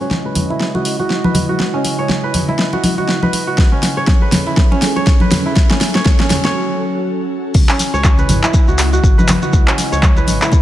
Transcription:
0.00 0.31 C#2 medium
0.00 3.54 C#3 medium
0.00 3.54 G#3 medium
0.00 1.50 C#4 medium
0.00 3.54 E4 medium
0.00 0.74 F#4 medium
0.00 0.25 B4 medium
0.00 1.15 C#5 medium
0.00 3.54 D#5 medium
0.11 snare soft
0.11 muted conga soft
0.11 high conga medium
0.25 1.24 B4 medium
0.35 0.46 G#1 medium
0.35 open hi-hat medium
0.35 high conga medium
0.35 low conga medium
0.50 2.07 E4 medium
0.50 muted conga soft
0.60 snare soft
0.75 1.06 C#2 medium
0.75 0.99 F#4 medium
0.75 muted conga medium
0.85 open hi-hat medium
0.99 1.49 F#4 medium
0.99 muted conga soft
1.10 1.43 G#1 medium
1.10 snare medium
1.24 2.23 B4 medium
1.24 high conga medium
1.35 open hi-hat medium
1.35 muted conga medium
1.35 high conga medium
1.35 low conga medium
1.49 2.73 F#4 medium
1.59 1.70 C#2 medium
1.59 snare medium
1.59 muted conga soft
1.74 3.48 C#4 medium
1.85 open hi-hat medium
1.85 muted conga soft
1.99 2.30 C#2 loud
1.99 3.13 C#5 loud
2.09 snare medium
2.09 muted conga soft
2.09 high conga medium
2.23 3.22 B4 medium
2.34 2.45 G#1 medium
2.34 open hi-hat medium
2.34 high conga medium
2.34 low conga medium
2.48 4.05 E4 medium
2.48 muted conga soft
2.59 snare medium
2.73 3.04 C#2 medium
2.73 2.98 F#4 medium
2.73 muted conga medium
2.84 open hi-hat medium
2.84 high conga loud
2.98 3.47 F#4 medium
2.98 muted conga soft
3.08 3.41 G#1 medium
3.08 snare medium
3.23 4.21 B4 medium
3.23 high conga medium
3.33 open hi-hat medium
3.33 muted conga soft
3.47 4.94 F#4 medium
3.58 3.69 C#2 loud
3.58 7.51 F#3 medium
3.58 7.51 C#4 medium
3.58 5.54 G#4 medium
3.58 7.51 A4 medium
3.58 kick loud
3.58 snare medium
3.58 muted conga soft
3.72 4.71 C#4 medium
3.83 snare medium
3.83 open hi-hat medium
3.83 muted conga soft
3.97 4.28 C#2 loud
3.97 4.96 C#5 medium
4.07 kick loud
4.07 snare medium
4.07 muted conga soft
4.07 high conga medium
4.22 5.21 B4 medium
4.32 4.43 G#1 loud
4.32 snare medium
4.32 open hi-hat medium
4.32 high conga medium
4.32 low conga medium
4.46 5.45 E4 medium
4.46 muted conga soft
4.57 kick loud
4.57 snare medium
4.71 5.02 C#2 loud
4.71 5.70 C#4 medium
4.71 muted conga medium
4.82 snare medium
4.82 open hi-hat medium
4.96 5.95 C#5 medium
4.96 muted conga soft
5.07 5.40 G#1 loud
5.07 kick loud
5.07 snare medium
5.20 6.44 B4 medium
5.20 high conga loud
5.31 snare medium
5.31 open hi-hat medium
5.31 muted conga medium
5.31 high conga medium
5.31 low conga medium
5.46 7.02 E4 medium
5.56 5.67 C#2 medium
5.56 7.53 F#4 medium
5.56 kick loud
5.56 snare medium
5.56 muted conga medium
5.70 6.20 C#4 medium
5.70 snare medium
5.81 snare loud
5.81 open hi-hat medium
5.81 muted conga soft
5.95 6.26 C#2 loud
5.95 6.44 C#5 loud
5.95 snare medium
6.05 kick loud
6.05 snare loud
6.05 muted conga medium
6.05 high conga medium
6.20 7.69 C#4 medium
6.20 snare medium
6.30 6.41 G#1 loud
6.30 snare loud
6.30 open hi-hat medium
6.30 high conga medium
6.30 low conga medium
6.45 7.59 C#5 loud
6.45 snare medium
6.45 muted conga soft
7.54 7.65 C#2 medium
7.54 10.62 C#3 medium
7.54 10.62 G#3 medium
7.54 10.62 E4 medium
7.54 10.62 D#5 medium
7.54 kick loud
7.54 crash loud
7.54 maracas medium
7.68 9.43 C#4 medium
7.68 clap medium
7.68 maracas soft
7.79 open hi-hat medium
7.79 muted conga soft
7.79 maracas loud
7.94 8.25 C#2 loud
7.94 9.08 C#5 loud
7.94 maracas soft
8.04 kick loud
8.04 clap medium
8.04 high conga medium
8.04 maracas medium
8.18 9.17 B4 medium
8.18 muted conga soft
8.18 maracas soft
8.29 8.40 G#1 loud
8.29 open hi-hat medium
8.29 high conga medium
8.29 low conga medium
8.29 maracas medium
8.43 10.00 E4 medium
8.43 clap medium
8.43 maracas soft
8.53 kick loud
8.53 muted conga soft
8.53 maracas medium
8.68 8.99 C#2 loud
8.68 8.93 F#4 medium
8.68 maracas soft
8.78 clap medium
8.78 open hi-hat loud
8.78 maracas medium
8.93 9.42 F#4 medium
8.93 muted conga soft
8.93 maracas soft
9.04 9.36 G#1 medium
9.04 kick loud
9.04 maracas soft
9.18 10.17 B4 medium
9.18 high conga loud
9.18 maracas soft
9.28 clap medium
9.28 open hi-hat medium
9.28 high conga loud
9.28 low conga medium
9.28 maracas loud
9.42 10.62 F#4 medium
9.42 muted conga medium
9.42 maracas soft
9.53 9.64 C#2 medium
9.53 kick loud
9.53 maracas medium
9.67 10.62 C#4 medium
9.67 clap loud
9.67 maracas soft
9.78 open hi-hat loud
9.78 muted conga medium
9.78 maracas medium
9.92 10.23 C#2 loud
9.92 10.62 C#5 loud
9.92 maracas soft
10.03 kick loud
10.03 clap medium
10.03 high conga medium
10.03 maracas medium
10.16 10.62 B4 medium
10.16 muted conga soft
10.16 maracas soft
10.27 10.38 G#1 loud
10.27 open hi-hat medium
10.27 high conga medium
10.27 maracas medium
10.42 10.62 E4 medium
10.42 clap medium
10.42 maracas soft
10.52 kick loud
10.52 muted conga medium
10.52 maracas medium

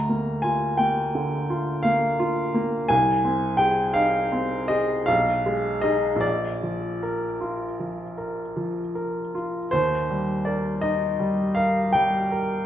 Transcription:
0.00 2.87 D2 soft
0.00 0.43 A#5 medium
0.09 0.65 A#3 soft
0.42 1.01 F4 soft
0.42 0.78 G#5 medium
0.77 1.36 A#3 soft
0.77 1.85 G5 medium
1.15 1.72 D3 soft
1.50 2.06 F4 soft
1.83 2.41 A#3 soft
1.83 2.90 F5 medium
2.20 2.77 F4 soft
2.54 2.91 A#3 soft
2.88 5.04 C2 medium
2.88 3.59 G#5 medium
3.25 3.81 C4 soft
3.57 4.17 G#4 soft
3.57 3.94 G5 medium
3.94 4.55 D#4 soft
3.94 4.70 F5 medium
4.32 4.93 C4 soft
4.68 5.08 G#4 soft
4.68 5.07 D#5 medium
5.06 6.19 B1 medium
5.06 5.82 F5 medium
5.46 6.07 G#3 soft
5.81 6.19 D#4 soft
5.81 6.19 G#4 soft
5.81 6.22 D#5 medium
6.16 9.66 A#1 soft
6.21 9.34 D5 medium
6.63 7.25 F3 soft
7.03 7.64 A#4 soft
7.41 8.02 F4 soft
7.80 8.42 F3 soft
8.18 8.80 A#4 soft
8.57 9.19 F3 soft
8.95 9.58 A#4 soft
9.35 9.73 F4 soft
9.71 12.65 D#2 soft
9.71 10.46 C5 medium
10.10 10.69 G3 soft
10.45 11.05 A#4 soft
10.45 10.83 D5 soft
10.81 11.42 D#4 soft
10.81 11.56 D#5 medium
11.19 11.79 G3 soft
11.55 12.17 A#4 soft
11.55 11.93 F5 medium
11.93 12.54 G3 soft
11.93 12.65 G5 medium
12.32 12.65 A#4 soft

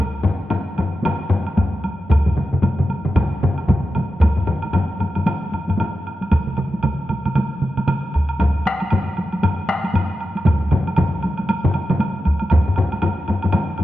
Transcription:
0.24 taiko low-mid loud
0.24 taiko high medium
0.41 taiko high soft
0.51 taiko low-mid loud
0.51 taiko high medium
0.51 high woodblock soft
0.66 taiko high soft
0.78 taiko low-mid medium
0.78 taiko high medium
0.78 high woodblock soft
0.94 taiko high soft
1.03 taiko low-mid loud
1.03 taiko high medium
1.03 high woodblock medium
1.21 taiko high soft
1.31 taiko low-mid medium
1.31 taiko high soft
1.46 taiko high soft
1.46 high woodblock soft
1.57 taiko medium
1.57 taiko low-mid medium
1.57 taiko high medium
1.57 high woodblock soft
1.73 taiko high soft
1.84 taiko high medium
1.84 high woodblock soft
2.00 taiko high soft
2.10 taiko medium
2.10 taiko low-mid medium
2.10 taiko mid medium
2.10 taiko high medium
2.10 high woodblock soft
2.26 taiko low-mid medium
2.26 taiko mid medium
2.26 taiko high soft
2.37 taiko low-mid medium
2.37 taiko mid medium
2.37 taiko high soft
2.53 taiko low-mid medium
2.53 taiko mid medium
2.53 taiko high soft
2.62 taiko low-mid medium
2.62 taiko mid medium
2.62 taiko high medium
2.62 high woodblock soft
2.79 taiko low-mid medium
2.79 taiko mid medium
2.79 taiko high soft
2.90 taiko high medium
2.90 high woodblock soft
3.05 taiko low-mid medium
3.05 taiko mid medium
3.05 taiko high soft
3.15 taiko medium
3.15 taiko low-mid medium
3.15 taiko mid medium
3.15 taiko high medium
3.15 high woodblock soft
3.34 taiko high soft
3.43 taiko low-mid medium
3.43 taiko mid loud
3.43 taiko high soft
3.58 taiko high soft
3.58 high woodblock soft
3.68 taiko medium
3.68 taiko low-mid medium
3.68 taiko mid medium
3.68 taiko high medium
3.68 high woodblock soft
3.87 taiko high soft
3.95 taiko low-mid medium
3.95 taiko mid medium
3.95 taiko high medium
3.95 high woodblock soft
4.13 taiko high soft
4.21 taiko medium
4.21 taiko low-mid medium
4.21 taiko high medium
4.21 high woodblock soft
4.37 taiko low-mid medium
4.47 taiko low-mid medium
4.47 taiko high soft
4.47 high woodblock soft
4.62 taiko high soft
4.62 high woodblock soft
4.73 taiko low-mid medium
4.73 taiko high medium
4.73 high woodblock soft
5.00 taiko low-mid medium
5.00 taiko high medium
5.00 high woodblock soft
5.15 taiko low-mid medium
5.15 taiko high soft
5.15 high woodblock soft
5.26 taiko low-mid medium
5.26 taiko high medium
5.26 high woodblock soft
5.52 taiko low-mid medium
5.52 taiko high soft
5.52 high woodblock soft
5.68 taiko low-mid medium
5.68 taiko high medium
5.68 high woodblock soft
5.78 taiko low-mid medium
5.78 taiko high medium
5.78 high woodblock soft
6.07 high woodblock soft
6.21 taiko high soft
6.21 high woodblock soft
6.31 taiko medium
6.31 taiko mid medium
6.31 taiko high medium
6.31 high woodblock soft
6.47 taiko mid medium
6.57 taiko mid medium
6.57 taiko high soft
6.57 high woodblock soft
6.74 taiko high medium
6.83 taiko medium
6.83 taiko mid medium
6.83 taiko high medium
6.83 high woodblock soft
7.09 taiko mid medium
7.09 taiko high medium
7.09 high woodblock soft
7.25 taiko mid medium
7.25 taiko high soft
7.25 high woodblock soft
7.35 taiko mid medium
7.35 taiko high medium
7.35 high woodblock soft
7.62 taiko mid medium
7.62 taiko high soft
7.77 taiko mid medium
7.77 taiko high medium
7.77 high woodblock soft
7.87 taiko mid medium
7.87 taiko high medium
7.87 high woodblock medium
8.14 taiko medium
8.14 high woodblock soft
8.29 high woodblock soft
8.40 taiko medium
8.40 taiko low-mid medium
8.40 taiko high medium
8.40 high woodblock soft
8.66 taiko rim medium
8.66 taiko high soft
8.66 high woodblock soft
8.80 taiko high soft
8.80 high woodblock soft
8.91 taiko low-mid medium
8.91 taiko high medium
8.91 high woodblock medium
9.17 taiko high medium
9.17 high woodblock soft
9.33 taiko high soft
9.33 high woodblock soft
9.43 taiko low-mid medium
9.43 taiko high medium
9.43 high woodblock medium
9.69 taiko rim medium
9.69 taiko high soft
9.69 high woodblock soft
9.84 taiko high medium
9.84 high woodblock soft
9.94 taiko low-mid medium
9.94 taiko high medium
9.94 high woodblock soft
10.21 high woodblock soft
10.36 taiko high soft
10.36 high woodblock soft
10.45 taiko medium
10.45 taiko low-mid medium
10.45 taiko mid medium
10.45 taiko high medium
10.45 high woodblock medium
10.71 taiko low-mid medium
10.71 taiko mid medium
10.71 taiko high medium
10.71 high woodblock soft
10.87 taiko high medium
10.87 high woodblock soft
10.96 taiko medium
10.96 taiko low-mid loud
10.96 taiko mid medium
10.96 taiko high medium
10.96 high woodblock medium
11.23 taiko high medium
11.23 high woodblock soft
11.38 taiko high soft
11.38 high woodblock soft
11.49 taiko high medium
11.49 high woodblock medium
11.64 taiko low-mid medium
11.64 taiko mid medium
11.74 taiko high medium
11.74 high woodblock soft
11.90 taiko low-mid medium
11.90 taiko mid medium
11.90 taiko high medium
11.90 high woodblock soft
12.00 taiko high medium
12.00 high woodblock soft
12.25 taiko medium
12.25 taiko high soft
12.25 high woodblock soft
12.39 taiko high medium
12.39 high woodblock soft
12.50 taiko loud
12.50 taiko low-mid medium
12.50 taiko high medium
12.50 high woodblock soft
12.68 taiko low-mid medium
12.76 taiko low-mid medium
12.76 taiko high soft
12.76 high woodblock soft
12.92 taiko high soft
12.92 high woodblock soft
13.02 taiko low-mid loud
13.02 taiko high medium
13.02 high woodblock soft
13.28 taiko low-mid medium
13.28 taiko high medium
13.28 high woodblock soft
13.43 taiko low-mid medium
13.43 taiko high soft
13.43 high woodblock soft
13.53 taiko low-mid medium
13.53 taiko high medium
13.53 high woodblock medium
13.78 taiko low-mid medium
13.78 high woodblock soft

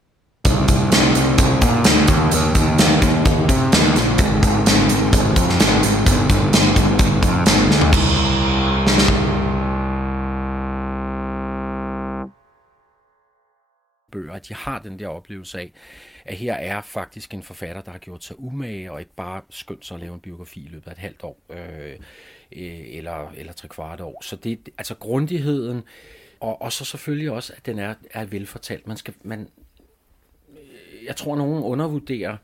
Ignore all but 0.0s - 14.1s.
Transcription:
0.45 0.67 C2 medium
0.45 kick medium
0.45 closed hi-hat medium
0.68 0.91 C2 medium
0.68 kick medium
0.68 closed hi-hat medium
0.92 1.14 C2 medium
0.92 snare medium
0.92 closed hi-hat medium
1.15 1.37 C2 medium
1.15 closed hi-hat medium
1.38 1.61 C2 medium
1.38 kick medium
1.38 closed hi-hat medium
1.62 1.84 A#2 medium
1.62 kick medium
1.62 closed hi-hat medium
1.84 2.08 D2 medium
1.84 snare loud
1.84 closed hi-hat medium
2.07 2.31 D#2 medium
2.07 kick medium
2.07 closed hi-hat medium
2.31 2.54 D#2 medium
2.31 closed hi-hat medium
2.55 2.77 D#2 medium
2.55 kick medium
2.55 closed hi-hat medium
2.78 3.01 D#2 medium
2.78 snare medium
2.78 closed hi-hat medium
3.02 3.24 D#2 medium
3.02 kick medium
3.02 closed hi-hat medium
3.25 3.48 D#2 medium
3.25 kick loud
3.25 closed hi-hat medium
3.48 3.71 C3 medium
3.48 kick medium
3.48 closed hi-hat medium
3.72 3.95 D#2 medium
3.72 snare medium
3.72 closed hi-hat medium
3.96 4.18 A#1 medium
3.96 snare soft
3.96 closed hi-hat medium
4.18 4.41 G#1 medium
4.18 kick loud
4.18 closed hi-hat medium
4.43 4.65 G#1 medium
4.43 kick medium
4.43 closed hi-hat medium
4.66 4.89 G#1 medium
4.66 snare loud
4.66 closed hi-hat medium
4.89 5.12 G#1 medium
4.89 closed hi-hat medium
5.13 5.35 G#1 medium
5.13 kick loud
5.13 closed hi-hat medium
5.36 5.58 F2 medium
5.36 kick medium
5.36 closed hi-hat medium
5.49 snare soft
5.60 5.82 G#1 medium
5.60 snare loud
5.60 closed hi-hat medium
5.83 6.06 G#1 medium
5.83 closed hi-hat medium
6.06 6.28 G1 medium
6.06 kick loud
6.06 closed hi-hat medium
6.29 6.51 G1 medium
6.29 kick medium
6.29 closed hi-hat medium
6.53 6.75 G1 medium
6.53 snare medium
6.53 closed hi-hat medium
6.76 6.98 G1 medium
6.76 kick medium
6.76 closed hi-hat soft
6.99 7.21 G1 medium
6.99 kick loud
6.99 closed hi-hat medium
7.23 7.45 F2 medium
7.23 kick medium
7.23 closed hi-hat soft
7.46 7.67 G1 medium
7.46 snare medium
7.46 closed hi-hat medium
7.68 7.90 D2 medium
7.68 snare soft
7.81 floor tom medium
7.92 12.21 C2 medium
7.92 kick medium
7.92 crash medium
8.87 snare soft
8.98 snare medium
9.08 kick medium

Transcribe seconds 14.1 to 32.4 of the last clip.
bøger, at de har den der oplevelse af, at her er faktisk en forfatter, der har gjort sig umage, og ikke bare skyndt sig at lave en biografi i løbet af et halvt år, øh, øh eller, eller tre kvart år. Så det, altså grundigheden, og, og så selvfølgelig også, at den er, er velfortalt. Man skal, man, jeg tror, nogen undervurderer